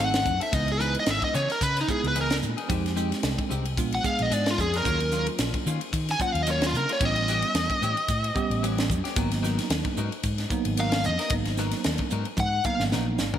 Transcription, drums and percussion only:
0.14 snare, ride
0.25 kick, hi-hat pedal
0.41 ride
0.53 kick, hi-hat pedal, ride
0.68 ride
0.80 snare, hi-hat pedal
0.95 ride
1.06 snare, hi-hat pedal, ride
1.22 kick, ride
1.34 hi-hat pedal
1.50 snare, ride
1.61 kick, hi-hat pedal, ride
1.77 snare, ride
1.88 kick, hi-hat pedal
2.04 ride
2.16 hi-hat pedal, ride
2.30 snare, ride
2.42 hi-hat pedal
2.58 ride
2.70 kick, hi-hat pedal, ride
2.86 snare, ride
2.97 hi-hat pedal
3.12 snare, ride
3.23 snare, hi-hat pedal, ride
3.39 kick, ride
3.50 hi-hat pedal
3.65 ride
3.77 kick, hi-hat pedal, ride
3.92 ride
4.04 kick, hi-hat pedal
4.19 ride
4.32 hi-hat pedal, ride
4.46 snare, ride
4.58 kick, hi-hat pedal
4.74 snare, ride
4.85 kick, hi-hat pedal, ride
5.00 ride
5.12 snare, hi-hat pedal
5.27 ride
5.39 snare, hi-hat pedal, ride
5.54 kick, ride
5.66 hi-hat pedal
5.81 ride
5.93 kick, hi-hat pedal, ride
6.09 snare, ride
6.20 kick, hi-hat pedal
6.35 ride
6.47 hi-hat pedal, ride
6.62 snare, ride
6.74 hi-hat pedal
6.89 ride
7.01 kick, hi-hat pedal, ride
7.16 ride
7.28 snare, hi-hat pedal
7.42 ride
7.55 snare, hi-hat pedal, ride
7.70 kick, ride
7.82 hi-hat pedal
7.97 ride
8.08 kick, hi-hat pedal, ride
8.24 ride
8.36 kick, hi-hat pedal
8.51 ride
8.64 hi-hat pedal, ride
8.78 snare, ride
8.90 kick, hi-hat pedal
9.05 snare, ride
9.16 kick, hi-hat pedal, ride
9.32 snare, ride
9.44 snare, hi-hat pedal
9.59 snare, ride
9.70 snare, hi-hat pedal, ride
9.85 kick, ride
9.97 hi-hat pedal
10.12 ride
10.23 kick, hi-hat pedal, ride
10.38 snare, ride
10.50 kick, hi-hat pedal
10.65 ride
10.77 hi-hat pedal, ride
10.92 snare, ride
11.04 hi-hat pedal
11.19 snare, ride
11.30 kick, hi-hat pedal, ride
11.45 snare, ride
11.57 snare, hi-hat pedal
11.71 snare, ride
11.84 snare, hi-hat pedal, ride
11.98 kick, ride
12.10 hi-hat pedal
12.25 ride
12.37 kick, hi-hat pedal, high tom
12.64 kick, hi-hat pedal
12.80 snare
12.92 snare, hi-hat pedal
13.18 snare, hi-hat pedal
13.34 floor tom

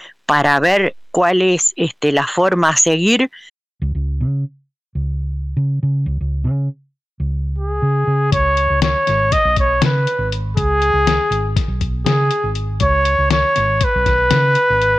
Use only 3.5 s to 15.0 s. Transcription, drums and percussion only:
8.32 kick, closed hi-hat
8.57 closed hi-hat
8.82 snare, closed hi-hat
9.07 snare, closed hi-hat
9.32 kick, snare, closed hi-hat
9.56 kick, closed hi-hat
9.82 snare, closed hi-hat
10.07 closed hi-hat
10.32 closed hi-hat
10.57 kick, closed hi-hat
10.82 closed hi-hat
11.07 snare, closed hi-hat
11.32 closed hi-hat
11.56 kick, snare, closed hi-hat
11.81 kick, closed hi-hat
12.06 snare, closed hi-hat
12.31 closed hi-hat
12.55 closed hi-hat
12.80 kick, closed hi-hat
13.05 closed hi-hat
13.30 snare, closed hi-hat
13.56 snare, closed hi-hat
13.81 kick, closed hi-hat
14.06 kick, snare, closed hi-hat
14.31 snare, closed hi-hat
14.55 closed hi-hat
14.82 closed hi-hat

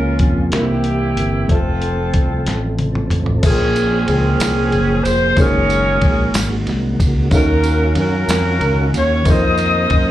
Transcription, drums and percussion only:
0.19 kick, closed hi-hat
0.52 snare, closed hi-hat
0.84 closed hi-hat
1.17 closed hi-hat
1.49 kick, closed hi-hat
1.82 closed hi-hat
2.14 kick, closed hi-hat
2.46 snare, closed hi-hat
2.79 closed hi-hat, high tom
2.95 mid tom
3.10 closed hi-hat, mid tom
3.26 floor tom
3.43 kick, crash, ride, tambourine
3.76 ride, tambourine
4.08 ride
4.40 snare, ride, tambourine
4.72 ride
5.05 ride, tambourine
5.37 kick, ride, tambourine
5.70 ride, tambourine
6.01 kick, ride
6.34 snare, ride, tambourine
6.67 snare, ride
7.00 kick, ride, tambourine
7.31 kick, ride, tambourine
7.64 ride, tambourine
7.95 ride
8.29 snare, ride, tambourine
8.61 ride
8.94 ride, tambourine
9.25 kick, ride, tambourine
9.57 ride, tambourine
9.90 kick, ride

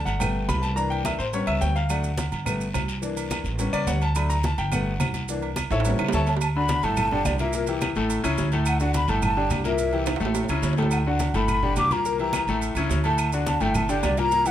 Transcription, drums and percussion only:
0.07 high conga, low agogo, short guiro, maracas
0.20 high conga, low conga, low agogo, claves, maracas
0.35 high conga
0.49 high conga, low timbale, low agogo, short guiro, claves, maracas
0.63 low agogo, short guiro, maracas
0.77 high conga, long guiro, maracas
0.91 high conga, low agogo
1.05 high conga, low timbale, low agogo, short guiro, claves, maracas
1.20 short guiro, maracas
1.33 high conga, low agogo, long guiro, maracas
1.47 high conga, low agogo, claves
1.61 low timbale, short guiro, maracas
1.75 low agogo, short guiro, maracas
1.89 high conga, low agogo, claves, maracas
2.04 high conga, maracas
2.17 high conga, low timbale, low agogo, short guiro, maracas
2.32 high conga, low agogo, short guiro, maracas
2.46 high conga, low conga, low agogo, long guiro, claves, maracas
2.60 high conga, maracas
2.74 high conga, low timbale, low agogo, short guiro, claves, maracas
2.88 low agogo, short guiro, maracas
3.03 high conga, long guiro, maracas
3.17 high conga, low agogo, maracas
3.31 high conga, low timbale, low agogo, short guiro, claves, maracas
3.45 short guiro, maracas
3.59 high conga, low agogo, long guiro, maracas
3.73 high conga, low agogo, claves, maracas
3.87 high conga, low timbale, short guiro, maracas
4.01 low agogo, short guiro, maracas
4.15 high conga, low agogo, long guiro, claves, maracas
4.30 high conga, maracas
4.43 high conga, low timbale, low agogo, short guiro, maracas
4.58 high conga, low agogo, short guiro, maracas
4.72 high conga, low conga, low agogo, long guiro, claves, maracas
4.86 high conga
5.00 high conga, low timbale, low agogo, short guiro, claves, maracas
5.14 high conga, low agogo, short guiro, maracas
5.28 high conga, long guiro, maracas
5.42 high conga, low agogo
5.56 high conga, low timbale, low agogo, short guiro, claves, maracas
5.71 high timbale, short guiro, maracas
5.80 high timbale
5.85 high conga, low agogo, maracas
5.90 low timbale
5.99 high conga, high timbale, low agogo, claves
6.09 low timbale
6.13 high conga, short guiro, maracas
6.27 low timbale, low agogo, short guiro, maracas
6.37 low timbale, long guiro
6.41 high conga, low agogo, claves, maracas
6.56 high conga
6.68 high conga, low timbale, low agogo, short guiro, maracas
6.83 high conga, low agogo, short guiro, maracas
6.97 high conga, low conga, low agogo, long guiro, claves, maracas
7.11 high conga, low conga
7.25 high conga, low timbale, low agogo, short guiro, claves, maracas
7.38 low agogo, short guiro, maracas
7.53 high conga, long guiro, maracas
7.67 high conga, low agogo, maracas
7.81 high conga, low timbale, low agogo, short guiro, claves, maracas
7.95 short guiro, maracas
8.10 high conga, low agogo, maracas
8.24 high conga, low agogo, claves, maracas
8.38 high conga, low timbale, short guiro, maracas
8.52 low agogo, short guiro, maracas
8.65 low agogo, long guiro, claves, maracas
8.80 high conga, maracas
8.94 high conga, low timbale, low agogo, short guiro, maracas
9.08 high conga, low agogo, short guiro, maracas
9.22 high conga, low conga, low agogo, long guiro, claves, maracas
9.37 high conga
9.50 high conga, low timbale, low agogo, short guiro, claves, maracas
9.64 low agogo, short guiro, maracas
9.78 high conga, long guiro, maracas
9.93 high conga, low agogo
10.06 high conga, high timbale, low agogo, short guiro, claves, maracas
10.16 high timbale
10.20 short guiro, maracas
10.25 low timbale
10.35 high conga, low timbale, low agogo, long guiro, maracas
10.44 low timbale
10.49 high conga, low agogo, claves, maracas
10.63 low timbale, short guiro, maracas
10.73 low timbale
10.77 low agogo, short guiro, maracas
10.82 low timbale
10.91 high conga, low agogo, long guiro, claves, maracas
11.06 high conga
11.19 high conga, low timbale, low agogo, short guiro, maracas
11.34 high conga, low agogo, short guiro, maracas
11.48 high conga, low conga, low agogo, claves, maracas
11.63 high conga, low conga
11.76 high conga, low timbale, low agogo, short guiro, claves, maracas
11.91 high conga, low agogo, short guiro, maracas
12.04 high conga, long guiro, maracas
12.18 high conga, low agogo
12.33 high conga, low timbale, low agogo, short guiro, claves, maracas
12.48 short guiro, maracas
12.61 high conga, low agogo, long guiro, maracas
12.75 high conga, low agogo, claves, maracas
12.89 high conga, low timbale, short guiro, maracas
13.04 low agogo, short guiro, maracas
13.18 high conga, low agogo, long guiro, claves, maracas
13.32 high conga, maracas
13.46 high conga, low timbale, low agogo, short guiro, maracas
13.60 low agogo, short guiro, maracas
13.74 high conga, low conga, low agogo, long guiro, claves, maracas
13.89 high conga, maracas
14.03 high conga, low timbale, low agogo, short guiro, claves, maracas
14.17 low agogo, short guiro, maracas
14.32 high conga, long guiro, maracas
14.45 high conga, low agogo, maracas

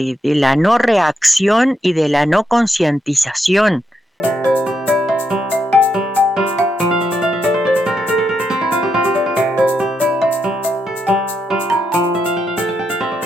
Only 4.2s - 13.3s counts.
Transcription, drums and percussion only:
4.24 shaker
4.45 shaker
4.56 shaker
4.66 shaker
4.87 shaker
5.19 shaker
5.30 shaker
5.51 shaker
5.82 shaker
5.93 shaker
6.15 shaker
6.47 shaker
6.58 shaker
6.79 shaker
7.01 shaker
7.11 shaker
7.21 shaker
7.43 shaker
7.75 shaker
7.86 shaker
8.07 shaker
8.40 shaker
8.50 shaker
8.72 shaker
9.04 shaker
9.15 shaker
9.36 shaker
9.58 shaker
9.68 shaker
9.79 shaker
10.00 shaker
10.32 shaker
10.42 shaker
10.64 shaker
10.96 shaker
11.07 shaker
11.28 shaker
11.60 shaker
11.71 shaker
11.93 shaker
12.04 shaker
12.14 shaker
12.25 shaker
12.57 shaker
12.90 shaker
13.22 shaker

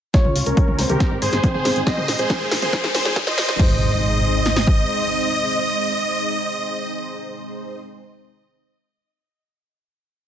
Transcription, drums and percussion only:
0.14 kick, snare, closed hi-hat
0.25 mid tom
0.36 open hi-hat
0.46 closed hi-hat
0.57 kick, closed hi-hat
0.68 mid tom
0.79 snare, open hi-hat
0.89 closed hi-hat, mid tom
1.00 kick, snare, closed hi-hat
1.22 open hi-hat
1.33 snare, closed hi-hat
1.44 kick, closed hi-hat
1.54 mid tom
1.65 snare, open hi-hat
1.76 closed hi-hat
1.87 kick, snare, closed hi-hat
1.98 mid tom
2.08 snare, open hi-hat
2.19 closed hi-hat
2.30 kick, snare, closed hi-hat
2.51 snare, open hi-hat
2.62 closed hi-hat, mid tom
2.73 kick, snare, closed hi-hat
2.84 snare
2.95 snare, open hi-hat
3.05 snare, closed hi-hat
3.16 kick, snare, closed hi-hat
3.27 snare
3.38 snare, open hi-hat
3.49 snare, closed hi-hat
3.59 kick, crash
4.46 snare
4.56 snare
4.67 kick

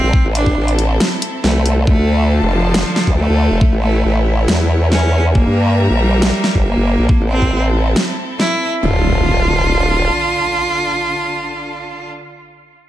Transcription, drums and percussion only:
0.13 kick
0.35 closed hi-hat
0.46 kick
0.68 closed hi-hat
0.79 closed hi-hat
1.00 snare
1.22 closed hi-hat
1.44 snare
1.66 closed hi-hat
1.87 kick
2.74 snare
2.96 snare
3.07 kick
3.61 kick
4.48 snare
4.92 snare
5.35 kick
6.22 snare
6.44 snare
6.55 kick
7.09 kick
7.42 kick
7.96 snare
8.40 snare

